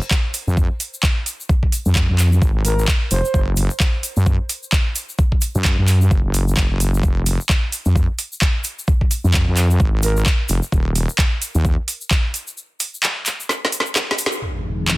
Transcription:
0.02 shaker
0.11 kick, clap, shaker
0.34 open hi-hat, shaker
0.47 wobble bass F2, shaker
0.57 kick, shaker
0.80 open hi-hat, shaker
0.94 shaker
1.03 kick, clap, shaker
1.26 open hi-hat, shaker
1.40 shaker
1.49 kick, shaker
1.63 kick
1.72 open hi-hat, shaker
1.86 wobble bass F2, shaker
1.95 kick, clap, shaker
2.09 wobble bass F2
2.19 clap, open hi-hat, shaker
2.32 shaker
2.42 wobble bass G#1, kick, shaker
2.65 soft synth lead A#4, open hi-hat, shaker
2.79 shaker
2.88 kick, clap, shaker
3.11 wobble bass F1, soft synth lead C5, open hi-hat, shaker
3.25 shaker
3.34 wobble bass F#1, kick, shaker
3.56 open hi-hat, shaker
3.70 shaker
3.80 kick, clap, shaker
4.03 open hi-hat, shaker
4.16 wobble bass F#2, shaker
4.26 kick, shaker
4.49 open hi-hat, shaker
4.63 shaker
4.72 kick, clap, shaker
4.96 open hi-hat, shaker
5.09 shaker
5.18 kick, shaker
5.32 kick
5.41 open hi-hat, shaker
5.55 wobble bass F#2, shaker
5.64 kick, clap, shaker
5.78 wobble bass F#2
5.88 clap, open hi-hat, shaker
6.01 shaker
6.11 wobble bass F#1, kick, shaker
6.24 wobble bass F#1
6.34 open hi-hat, shaker
6.48 shaker
6.56 wobble bass F#1, kick, clap, shaker
6.71 wobble bass F#1
6.80 open hi-hat, shaker
6.94 shaker
7.03 wobble bass F1, kick, shaker
7.26 open hi-hat, shaker
7.40 shaker
7.49 kick, clap, shaker
7.72 open hi-hat, shaker
7.85 wobble bass F2, shaker
7.96 kick, shaker
8.19 open hi-hat, shaker
8.32 shaker
8.41 kick, clap, shaker
8.64 open hi-hat, shaker
8.79 shaker
8.87 kick, shaker
9.01 kick
9.11 open hi-hat, shaker
9.24 wobble bass F2, shaker
9.34 kick, clap, shaker
9.47 wobble bass F2
9.57 clap, open hi-hat, shaker
9.70 shaker
9.80 wobble bass G#1, kick, shaker
10.03 soft synth lead A#4, open hi-hat, shaker
10.17 shaker
10.26 kick, clap, shaker
10.49 wobble bass F1, open hi-hat, shaker
10.62 shaker
10.72 wobble bass D#1, kick, shaker
10.95 open hi-hat, shaker
11.09 shaker
11.19 kick, clap, shaker
11.42 open hi-hat, shaker
11.55 wobble bass D#2, shaker
11.65 kick, shaker
11.88 open hi-hat, shaker
12.01 shaker
12.11 kick, clap, shaker
12.34 open hi-hat, shaker
12.47 shaker
12.57 shaker
12.80 open hi-hat, shaker
12.94 shaker
13.03 clap, shaker
13.26 clap, open hi-hat, shaker
13.40 shaker
13.49 snare, shaker
13.65 snare
13.72 open hi-hat, shaker
13.80 snare
13.86 shaker
13.96 snare, clap, shaker
14.11 snare
14.18 open hi-hat, shaker
14.26 snare
14.32 shaker
14.42 analog synth pad F3 C4 D#4 G#4, impact
14.88 clap

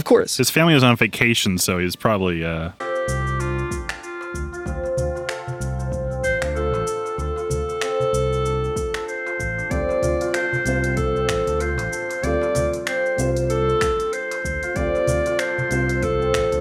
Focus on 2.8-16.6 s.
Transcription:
Already playing: santur C4 D4 F4 A4 C5, clarinet G4
2.95 shaker
3.08 fretless electric bass C2, shaker
3.27 shaker
3.40 santur D4, clarinet F4, shaker
3.59 shaker
3.71 kick, shaker
3.89 finger snap, shaker
4.03 clarinet F4, shaker
4.21 darbuka tek, shaker
4.34 fretless electric bass D2, kick, shaker
4.52 santur F4, shaker
4.66 fretless electric bass D2, santur C4, kick, darbuka ka, shaker
4.84 darbuka tek, shaker
4.97 fretless electric bass D2, santur F4, darbuka dum, shaker
5.15 santur F4, darbuka ka, shaker
5.28 santur A4, finger snap, shaker
5.47 darbuka dum, shaker
5.60 fretless electric bass C2, shaker
5.79 santur C5, shaker
5.92 kick, shaker
6.10 santur C4, shaker
6.23 fretless electric bass A1, clarinet C5, kick, darbuka ka, shaker
6.42 fretless electric bass D2, santur D4, finger snap, shaker
6.55 santur F4, clarinet A4, shaker
6.73 fretless electric bass A1, darbuka tek, shaker
6.86 santur A4, shaker
7.05 darbuka ka, shaker
7.18 fretless electric bass D2, clarinet A4, darbuka ka, shaker
7.36 santur F4, darbuka tek, shaker
7.50 fretless electric bass D2, darbuka dum, shaker
7.69 darbuka ka, shaker
7.81 santur C4, finger snap, shaker
8.00 darbuka dum, shaker
8.13 fretless electric bass C2, shaker
8.33 shaker
8.45 santur D4, shaker
8.64 shaker
8.76 kick, shaker
8.94 santur A4, finger snap, darbuka tek, shaker
9.08 clarinet C5, shaker
9.26 santur F4, darbuka tek, shaker
9.39 fretless electric bass A1, kick, shaker
9.58 santur D4, shaker
9.69 fretless electric bass D2, felt piano G3 C4 F4 A4, santur C4, clarinet D5, kick, closed hi-hat, darbuka ka, shaker
9.89 darbuka tek, shaker
10.02 fretless electric bass D2, santur F4, closed hi-hat, darbuka dum, shaker
10.20 santur F4, closed hi-hat, darbuka ka, shaker
10.34 santur A4, clarinet C5, finger snap, closed hi-hat, shaker
10.53 darbuka dum, shaker
10.64 fretless electric bass C2, felt piano G3 C4 F4, closed hi-hat, shaker
10.68 felt piano C5
10.84 santur C5, closed hi-hat, shaker
10.97 clarinet A4, kick, closed hi-hat, shaker
11.15 santur C4, shaker
11.29 fretless electric bass A1, finger snap, kick, closed hi-hat, darbuka ka, shaker
11.47 fretless electric bass D2, santur D4, closed hi-hat, shaker
11.60 santur F4, clarinet C5, closed hi-hat, shaker
11.78 fretless electric bass A1, closed hi-hat, darbuka tek, shaker
11.92 santur A4, shaker
12.10 closed hi-hat, darbuka ka, shaker
12.22 fretless electric bass D2, felt piano G3 C4 F4 A4, clarinet D5, closed hi-hat, darbuka ka, shaker
12.41 santur F4, darbuka tek, shaker
12.55 fretless electric bass D2, closed hi-hat, darbuka dum, shaker
12.74 closed hi-hat, darbuka ka, shaker
12.86 santur C4, clarinet C5, finger snap, closed hi-hat, shaker
13.06 shaker
13.16 fretless electric bass C2, felt piano G3 C4 F4, closed hi-hat, shaker
13.20 felt piano C5
13.37 closed hi-hat, shaker
13.50 santur D4, clarinet A4, closed hi-hat, shaker
13.69 shaker
13.81 finger snap, kick, closed hi-hat, shaker
14.00 closed hi-hat, shaker
14.13 clarinet C5, closed hi-hat, shaker
14.31 closed hi-hat, darbuka tek, shaker
14.44 fretless electric bass D2, kick, shaker
14.63 santur F4, closed hi-hat, shaker
14.74 fretless electric bass D2, felt piano G3 C4 F4 A4, santur C4, clarinet D5, kick, closed hi-hat, darbuka ka, shaker
14.95 darbuka tek, shaker
15.07 fretless electric bass D2, santur F4, closed hi-hat, darbuka dum, shaker
15.26 santur F4, closed hi-hat, darbuka ka, shaker
15.39 santur A4, clarinet C5, finger snap, closed hi-hat, shaker
15.58 darbuka dum, shaker
15.68 fretless electric bass C2, felt piano G3 C4 F4, closed hi-hat, shaker
15.73 felt piano C5
15.89 santur C5, closed hi-hat, shaker
16.02 clarinet A4, kick, closed hi-hat, shaker
16.20 santur C4, shaker
16.33 fretless electric bass A1, finger snap, kick, closed hi-hat, darbuka ka, shaker
16.52 fretless electric bass D2, santur D4, closed hi-hat, shaker

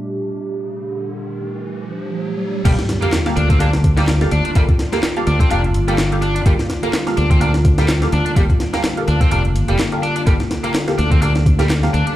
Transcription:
Already playing: ambient pad A#2 G3 A3 D4 G4, riser
2.65 fingered electric bass G1, ambient pad D3 G3 A#3 F4, distorted electric guitar G3, synth stab A#3 G4 A4 F5, kick, closed hi-hat, crash, sub drop
2.79 snare, closed hi-hat
2.89 snare, closed hi-hat
3.02 distorted electric guitar A#3, synth stab A#3 G4 A4 F5, closed hi-hat
3.13 snare, clap, closed hi-hat
3.26 synth stab A#3 G4 A4 F5, snare, closed hi-hat
3.37 fingered electric bass D2, distorted electric guitar D4, closed hi-hat
3.50 distorted electric guitar C4, kick, closed hi-hat
3.60 synth stab A#3 G4 A4 F5, distorted electric guitar D4, closed hi-hat
3.73 snare, closed hi-hat
3.84 kick, closed hi-hat
3.97 distorted electric guitar G3, synth stab A#3 G4 A4 F5, snare, closed hi-hat
4.08 snare, clap, closed hi-hat
4.21 synth stab A#3 G4 A4 F5, snare, closed hi-hat
4.31 fingered electric bass D2, distorted electric guitar D4, closed hi-hat
4.45 distorted electric guitar D4, closed hi-hat
4.55 fingered electric bass G1, distorted electric guitar G3, synth stab A#3 G4 A4 F5, kick, closed hi-hat
4.69 kick, closed hi-hat
4.79 snare, closed hi-hat
4.93 distorted electric guitar A#3, synth stab A#3 G4 A4 F5, snare, closed hi-hat
5.03 snare, clap, closed hi-hat
5.17 synth stab A#3 G4 A4 F5, closed hi-hat
5.27 fingered electric bass D2, distorted electric guitar D4, closed hi-hat
5.40 distorted electric guitar C4, kick, closed hi-hat
5.51 fingered electric bass F1, synth stab A#3 G4 A4 F5, distorted electric guitar D4, closed hi-hat
5.64 closed hi-hat
5.74 fingered electric bass G1, closed hi-hat
5.88 distorted electric guitar G3, synth stab A#3 G4 A4 F5, closed hi-hat
5.98 snare, clap, closed hi-hat
6.12 synth stab A#3 G4 A4 F5, closed hi-hat
6.22 distorted electric guitar D4, closed hi-hat
6.36 distorted electric guitar D4, closed hi-hat
6.46 fingered electric bass G1, distorted electric guitar G3, synth stab A#3 G4 A4 F5, kick, closed hi-hat
6.59 snare, closed hi-hat
6.70 snare, closed hi-hat
6.83 synth stab A#3 G4 A4 F5, distorted electric guitar A#3, closed hi-hat
6.93 snare, clap, closed hi-hat
7.07 synth stab A#3 G4 A4 F5, snare, closed hi-hat
7.17 fingered electric bass D2, distorted electric guitar D4, closed hi-hat
7.31 distorted electric guitar C4, kick, closed hi-hat
7.41 synth stab A#3 G4 A4 F5, distorted electric guitar D4, closed hi-hat
7.54 snare, closed hi-hat
7.65 kick, closed hi-hat
7.78 distorted electric guitar G3, synth stab A#3 G4 A4 F5, snare, closed hi-hat
7.89 snare, clap, closed hi-hat
8.02 synth stab A#3 G4 A4 F5, snare, closed hi-hat
8.12 fingered electric bass D2, distorted electric guitar D4, closed hi-hat
8.26 distorted electric guitar D4, closed hi-hat
8.36 fingered electric bass G1, distorted electric guitar G3, synth stab A#3 G4 A4 F5, kick, closed hi-hat
8.50 kick, closed hi-hat
8.60 snare, closed hi-hat
8.73 synth stab A#3 G4 A4 F5, distorted electric guitar A#3, snare, closed hi-hat
8.84 snare, clap, closed hi-hat
8.97 synth stab A#3 G4 A4 F5, closed hi-hat
9.08 fingered electric bass D2, distorted electric guitar D4, closed hi-hat
9.21 distorted electric guitar C4, kick, closed hi-hat
9.31 fingered electric bass F1, synth stab A#3 G4 A4 F5, distorted electric guitar D4, closed hi-hat
9.45 closed hi-hat
9.56 fingered electric bass G1, closed hi-hat
9.68 fingered electric bass F1, distorted electric guitar G3, synth stab A#3 G4 A4 F5, closed hi-hat
9.79 snare, clap, closed hi-hat
9.92 synth stab A#3 G4 A4 F5, closed hi-hat
10.03 distorted electric guitar D4, closed hi-hat
10.16 distorted electric guitar D4, closed hi-hat
10.27 fingered electric bass G1, distorted electric guitar G3, synth stab A#3 G4 A4 F5, ambient pad A4, kick, closed hi-hat
10.40 snare, closed hi-hat
10.51 snare, closed hi-hat
10.64 synth stab A#3 G4 A4 F5, distorted electric guitar A#3, closed hi-hat
10.74 snare, clap, closed hi-hat
10.88 synth stab A#3 G4 A4 F5, snare, closed hi-hat
10.98 fingered electric bass D2, distorted electric guitar D4, closed hi-hat
11.12 distorted electric guitar C4, kick, closed hi-hat
11.22 synth stab A#3 G4 A4 F5, distorted electric guitar D4, closed hi-hat
11.35 snare, closed hi-hat
11.46 kick, closed hi-hat
11.59 distorted electric guitar G3, synth stab A#3 G4 A4 F5, snare, closed hi-hat
11.70 snare, clap, closed hi-hat
11.83 synth stab A#3 G4 A4 F5, snare, closed hi-hat
11.94 fingered electric bass D2, distorted electric guitar D4, closed hi-hat
12.07 distorted electric guitar D4, closed hi-hat

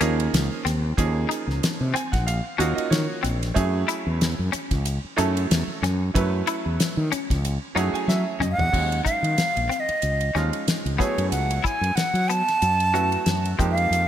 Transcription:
0.00 fretless electric bass D#2, grand piano F3 A#3 C#4 D#4 G#4, clean electric guitar C#4, hi-hat pedal, ride
0.20 ride
0.34 fretless electric bass C#2, snare, hi-hat pedal, ride
0.65 fretless electric bass D#2, clean electric guitar C4, snare, hi-hat pedal, ride
0.97 fretless electric bass D#2, grand piano F3 A#3 C#4 D#4 G#4, kick, hi-hat pedal, ride
1.29 clean electric guitar D#4, hi-hat pedal, ride
1.47 fretless electric bass C#2, snare
1.63 snare, hi-hat pedal, ride
1.81 fretless electric bass C3
1.94 clean electric guitar C4, grand piano G#5, muted fretless electric bass stroke, hi-hat pedal, ride
2.12 fretless electric bass A#1, grand piano F#5, kick, snare, ride
2.27 grand piano F5, hi-hat pedal, ride
2.58 fretless electric bass D#2, grand piano A#3 C#4 D#4 F4 F#4, clean electric guitar C#4, hi-hat pedal, ride
2.75 grand piano D#5, ride
2.90 fretless electric bass D#3, grand piano C#5, snare, hi-hat pedal, ride
3.23 fretless electric bass A#1, clean electric guitar C4, hi-hat pedal, ride
3.43 snare, ride
3.54 fretless electric bass F#2, grand piano F#3 A3 C#4 E4 G#4, kick, hi-hat pedal, ride
3.88 clean electric guitar E4, hi-hat pedal, ride
4.07 fretless electric bass E2
4.21 snare, hi-hat pedal, ride
4.39 fretless electric bass F#2
4.52 clean electric guitar C#4, muted fretless electric bass stroke, hi-hat pedal, ride
4.71 fretless electric bass C#2, kick, snare, ride
4.85 hi-hat pedal, ride
5.05 muted fretless electric bass stroke
5.17 fretless electric bass F#2, grand piano F#3 A3 C#4 E4 A4, clean electric guitar D#4, hi-hat pedal, ride
5.37 ride
5.51 fretless electric bass E2, snare, hi-hat pedal, ride
5.67 muted fretless electric bass stroke
5.82 fretless electric bass F#2, clean electric guitar C#4, snare, hi-hat pedal, ride
6.14 fretless electric bass F#2, grand piano F#3 A3 C#4 E4 B4, kick, hi-hat pedal, ride
6.47 clean electric guitar E4, hi-hat pedal, ride
6.66 fretless electric bass E2
6.80 snare, hi-hat pedal, ride
6.97 fretless electric bass D#3
7.12 clean electric guitar C#4, muted fretless electric bass stroke, hi-hat pedal, ride
7.30 fretless electric bass C#2, kick, snare, ride
7.45 hi-hat pedal, ride
7.75 fretless electric bass F#2, grand piano F#3 A3 C#4 E4 G#4 F#5, clean electric guitar D#4, hi-hat pedal, ride
7.93 grand piano G#5, muted fretless electric bass stroke, ride
8.08 fretless electric bass F#3, grand piano E5, snare, hi-hat pedal
8.40 fretless electric bass F#2, clean electric guitar C#4, grand piano D#5, hi-hat pedal, mid tom
8.52 flute F#5
8.58 fretless electric bass E2, floor tom
8.72 fretless electric bass D#2, grand piano F#3 G#3 C#4 D#4 F#4, kick, crash
8.92 ride
9.05 clean electric guitar D#4, flute F5, kick, hi-hat pedal
9.23 fretless electric bass D#3, ride
9.38 muted fretless electric bass stroke, snare, hi-hat pedal, ride
9.57 fretless electric bass A#1, ride
9.69 clean electric guitar C4, hi-hat pedal
9.80 flute D#5
9.89 muted fretless electric bass stroke, ride
10.02 fretless electric bass C#2, hi-hat pedal, ride
10.21 ride
10.35 fretless electric bass D#2, grand piano F3 G#3 C#4 D#4 F4, clean electric guitar C#4, snare, hi-hat pedal
10.53 ride
10.67 muted fretless electric bass stroke, snare, hi-hat pedal, ride
10.86 fretless electric bass C#2, ride
10.98 grand piano F#3 A3 B3 E4 G#4, clean electric guitar B3, flute C#5, muted fretless electric bass stroke, kick, hi-hat pedal
11.18 fretless electric bass F#2, ride
11.31 fretless electric bass C#2, flute F#5, hi-hat pedal, ride
11.51 ride
11.64 clean electric guitar E4, flute G#5, kick, hi-hat pedal
11.81 fretless electric bass F#2, ride
11.95 flute F#5, muted fretless electric bass stroke, snare, hi-hat pedal, ride
12.14 fretless electric bass F#3, ride
12.28 clean electric guitar B3, flute A5, hi-hat pedal
12.48 snare, ride
12.62 fretless electric bass F#2, hi-hat pedal, ride
12.80 ride
12.94 grand piano F#3 A3 B3 E4 F#4, clean electric guitar C#4, hi-hat pedal
13.12 ride
13.26 fretless electric bass F#2, snare, hi-hat pedal, ride
13.45 ride
13.58 fretless electric bass F2, grand piano F3 G#3 A#3 D#4 G4, clean electric guitar C4, kick, hi-hat pedal
13.71 flute F5
13.77 ride
13.91 fretless electric bass F2, hi-hat pedal, ride

